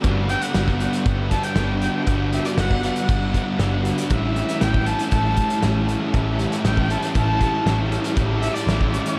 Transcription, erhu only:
0.30 G5
0.42 F#5
0.80 F#5
1.30 A5
1.43 G5
1.80 G5
2.33 E5
2.45 D5
2.59 F#5
2.85 F#5
4.10 E5
4.61 G5
4.87 A5
5.11 A5
6.16 E5
6.66 G5
6.91 A5
7.15 A5
8.41 E5
8.54 D5
8.91 D5
9.15 C#5

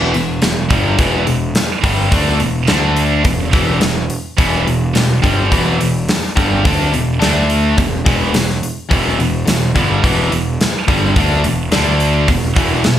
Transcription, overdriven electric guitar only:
Already playing: E2 B2 E3
0.14 E2 B2
0.42 E2 B2
0.70 G2 D3 G3
0.98 E2 B2 E3
1.27 E2 B2
1.83 G2 D3 G3
2.11 D3 A3 D4
2.39 E2 B2
2.68 D3 A3 D4
3.24 E2 B2
3.53 E2 B2 E3
3.81 E2 B2
4.38 E2 B2 E3
4.66 E2 B2
4.95 E2 B2
5.22 G2 D3 G3
5.50 E2 B2 E3
5.78 E2 B2
6.35 G2 D3 G3
6.64 D3 A3 D4
6.92 E2 B2
7.19 D3 A3 D4
7.77 E2 B2
8.05 E2 B2 E3
8.33 E2 B2
8.89 E2 B2 E3
9.18 E2 B2
9.46 E2 B2
9.75 G2 D3 G3
10.02 E2 B2 E3
10.32 E2 B2
10.87 G2 D3 G3
11.16 D3 A3 D4
11.44 E2 B2
11.72 D3 A3 D4
12.28 E2 B2
12.56 E2 B2 E3
12.84 E2 B2

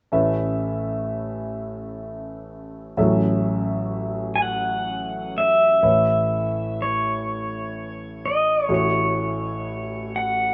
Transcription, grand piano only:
0.12 A1 A2 A3 C#4 B4 E5
2.97 A1 A2 F#3 C#4 A4 E5
5.83 A1 A2 A3 E4 B4 C#5
8.69 A1 A2 A3 E4 F#4 C#5

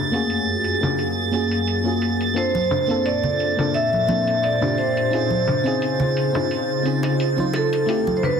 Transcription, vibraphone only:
2.38 C5
3.06 D5
3.74 E5
4.43 D5
4.78 C5
7.56 A4
8.17 C5
8.25 B4

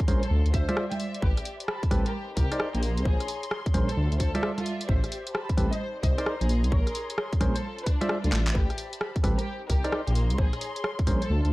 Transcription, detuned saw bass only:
0.08 A#1
0.31 D2
0.46 D2
0.54 D2
1.22 A1
1.91 A1
2.37 C2
2.74 A#1
2.97 C#2
3.05 A#1
3.74 A#1
3.97 D2
4.12 D2
4.20 D2
4.89 A1
5.57 A1
6.03 C2
6.41 A#1
6.64 C#2
6.72 A#1
7.41 A#1
8.24 D2
8.32 A1
8.55 A1
9.24 A1
9.70 C2
10.07 A#1
10.30 C#2
10.38 A#1
11.07 A#1
11.30 D2
11.45 D2

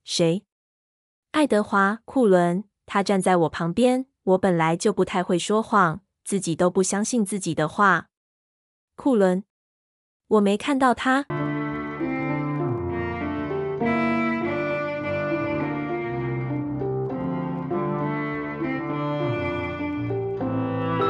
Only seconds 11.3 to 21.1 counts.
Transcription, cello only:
Already playing: A3
12.00 C4
12.90 A#3
13.21 A3
13.83 E4
14.44 D4
15.03 D4
15.63 A#3
17.11 F3
17.72 G3
18.02 A3
18.63 C4
18.91 D4

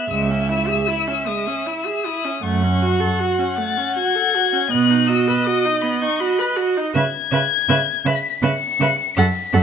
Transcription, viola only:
0.10 G#3
0.29 C#4
0.49 E4
0.68 G#4
0.88 E4
1.08 C#4
1.28 G#3
1.47 C#4
1.66 E4
1.86 G#4
2.06 E4
2.25 C#4
2.44 A3
2.63 C#4
2.82 F#4
3.00 A4
3.20 F#4
3.39 C#4
3.58 A3
3.77 C#4
3.96 F#4
4.15 A4
4.34 F#4
4.53 C#4
4.71 B3
4.90 D#4
5.09 F#4
5.28 B4
5.47 F#4
5.65 D#4
5.83 B3
6.02 D#4
6.20 F#4
6.39 B4
6.57 F#4
6.77 D#4
6.95 B4
7.33 B4
7.69 B4
8.06 B4
8.43 B4
8.81 B4
9.18 A4
9.54 A4

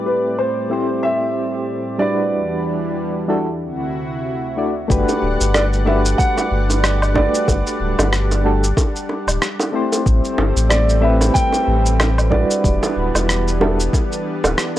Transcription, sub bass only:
4.90 G1
5.22 D1
5.41 G1
6.51 G1
7.48 G1
7.80 D1
7.99 G1
9.27 D1
10.06 A1
10.38 G1
10.56 A1
11.67 A1
12.64 E1
12.96 D1
13.14 E1
14.44 D1

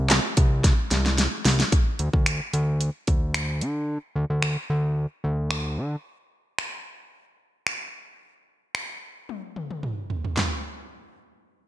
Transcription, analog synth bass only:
Already playing: C2
0.37 C2
0.91 C2
1.45 C2
2.00 D2
2.13 D2
2.53 D2
3.08 D2
3.62 D3
4.16 D2
4.30 D2
4.70 D2
5.24 D2
5.78 D3

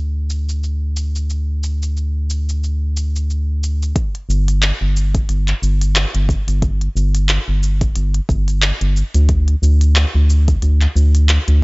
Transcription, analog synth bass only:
Already playing: D2
4.29 G1
4.81 G1
5.29 G1
5.62 G1
6.15 G1
6.48 G1
6.95 G1
7.48 G1
7.95 G1
8.29 G1
8.81 G1
9.14 D2
9.62 D2
10.15 D2
10.62 D2
10.96 D2
11.48 D2

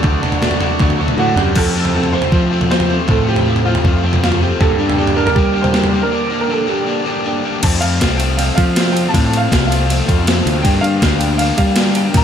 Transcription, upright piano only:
Already playing: A4 D5
1.18 F#4
1.38 G4
1.57 A4
1.94 A4
2.13 C5
2.71 C5
3.09 A4
3.28 G4
3.65 F4
4.24 F4
4.42 G4
4.60 A4
4.99 G4
5.17 A#4
5.26 A#4
5.62 C5
6.02 A#4
6.41 A#4
6.52 A4
6.69 G4
7.63 A5
7.81 F5
8.17 G5
8.37 F5
8.55 F5
8.92 G5
9.08 A5
9.37 F5
9.67 F5
10.62 G5
10.81 F5
11.18 G5
11.38 F5
11.58 F5
11.96 G5
12.17 A#5

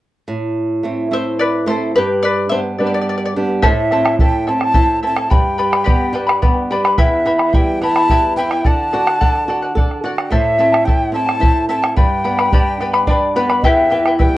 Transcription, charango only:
1.13 C5 E5
1.39 B4 D5
1.68 A4 C5
1.96 G4 B4
2.23 B4 D5
2.49 C5 E5
2.79 B4 D5
2.87 D5
2.95 D5
3.02 D5
3.10 D5
3.18 D5
3.26 D5
3.62 E4 A4 C5 E5 A5
3.91 E4 A4 E5 A5
4.05 E4 A4 A5
4.20 E4 A4 E5 A5
4.47 E4 A4 E5 A5
4.60 E4 A4 A5
4.74 E4 A4 C5 E5 A5
5.02 E4 A4 E5 A5
5.16 E4 A4 A5
5.30 B4 D5 G5 B5
5.58 B4 D5 G5 B5
5.72 B4 D5 B5
5.84 G4 B4 D5 G5 B5
6.13 B4 D5 G5 B5
6.27 B4 D5 B5
6.42 B4 D5 G5 B5
6.71 B4 D5 G5 B5
6.84 B4 D5 B5
6.98 E4 B4 E5 G5 B5
7.26 E4 E5 G5 B5
7.38 E4 E5 B5
7.53 E4 E5 G5 B5
7.82 E4 E5 G5 B5
7.96 E4 E5 B5
8.10 E4 B4 E5 G5 B5
8.37 E4 E5 G5 B5
8.51 E4 E5 B5
8.64 A4 D5 F#5
8.93 A4 D5 F#5
9.07 D5 F#5
9.21 A4 D5 F#5
9.49 A4 D5 F#5
9.62 D5 F#5
9.77 A4 D5 F#5
10.04 A4 D5 F#5
10.19 D5 F#5
10.31 E4 A4 C5 E5 A5
10.58 E4 A4 E5 A5
10.72 E4 A4 A5
10.87 E4 A4 E5 A5
11.14 E4 A4 E5 A5
11.26 E4 A4 A5
11.41 E4 A4 C5 E5 A5
11.69 E4 A4 E5 A5
11.82 E4 A4 A5
11.97 B4 D5 G5 B5
12.24 B4 D5 G5 B5
12.39 B4 D5 B5
12.53 G4 B4 D5 G5 B5
12.81 B4 D5 G5 B5
12.93 B4 D5 B5
13.09 B4 D5 G5 B5
13.36 B4 D5 G5 B5
13.49 B4 D5 B5
13.64 E4 G4 B4 E5 G5
13.90 E4 B4 E5 G5
14.07 E4 B4 G5
14.19 E4 B4 E5 G5

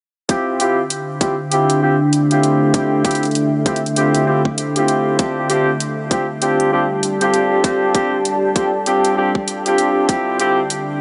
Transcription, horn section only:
0.29 C4 E4 F4 G4
0.60 C4 E4 F4 G4
1.21 C4 E4 F4 G4
1.52 C4 E4 F4 G4
1.82 C4 E4 F4 G4
2.31 C4 E4 F4 G4
2.74 C4 E4 F4 G4
3.05 C4 E4 F4 G4
3.66 C4 E4 F4 G4
3.97 C4 E4 F4 G4
4.27 C4 E4 F4 G4
4.76 C4 E4 F4 G4
5.19 C4 D4 F4 G4
5.50 C4 D4 F4 G4
6.11 C4 D4 F4 G4
6.42 C4 D4 F4 G4
6.73 C4 D4 F4 G4
7.21 C4 D4 F4 G4
7.64 C4 D4 F4 G4
7.95 C4 D4 F4 G4
8.56 C4 D4 F4 G4
8.87 C4 D4 F4 G4
9.17 C4 D4 F4 G4
9.66 C4 D4 F4 G4
10.09 C4 E4 F4 G4
10.40 C4 E4 F4 G4

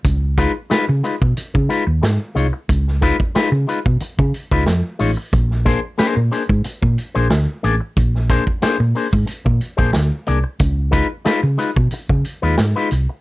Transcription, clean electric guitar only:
0.38 G#3 D#4 F4 B4
0.70 G#3 D#4 F4 B4
0.89 muted clean electric guitar stroke
1.04 G#3 D#4 F4 B4
1.22 muted clean electric guitar stroke
1.54 muted clean electric guitar stroke
1.69 G#3 D#4 F4 B4
1.87 muted clean electric guitar stroke
2.02 muted clean electric guitar stroke
2.35 G#3 D#4 F4 C#5
2.53 muted clean electric guitar stroke
3.01 G#3 D#4 F4 B4
3.35 G#3 D#4 F4 B4
3.67 G#3 D#4 F4 B4
3.86 muted clean electric guitar stroke
4.01 muted clean electric guitar stroke
4.20 muted clean electric guitar stroke
4.52 G#3 D#4 F4 B4
4.67 muted clean electric guitar stroke
4.99 G#3 D#4 F4 C#5
5.17 muted clean electric guitar stroke
5.65 A#3 D4 G#4 C5
5.98 A#3 D4 G#4 C5
6.16 muted clean electric guitar stroke
6.31 A#3 D4 G#4 C5
6.49 muted clean electric guitar stroke
6.65 muted clean electric guitar stroke
6.82 muted clean electric guitar stroke
7.15 A#3 D4 G#4 C5
7.63 A#3 D4 G#4 D5
7.80 muted clean electric guitar stroke
8.30 A#3 D4 G#4 C5
8.62 A#3 D4 G#4 C5
8.95 A#3 D4 G#4 C5
9.13 muted clean electric guitar stroke
9.26 muted clean electric guitar stroke
9.45 muted clean electric guitar stroke
9.77 A#3 D4 G#4 C5
9.92 muted clean electric guitar stroke
10.27 A#3 D4 G#4 D5
10.44 muted clean electric guitar stroke
10.91 G#3 D#4 F4 B4
11.25 G#3 D#4 F4 B4
11.58 G#3 D#4 F4 B4
11.76 muted clean electric guitar stroke
11.93 muted clean electric guitar stroke
12.09 muted clean electric guitar stroke
12.42 G#3 D#4 F4 B4
12.76 G#3 D#4 F4 B4
13.09 muted clean electric guitar stroke

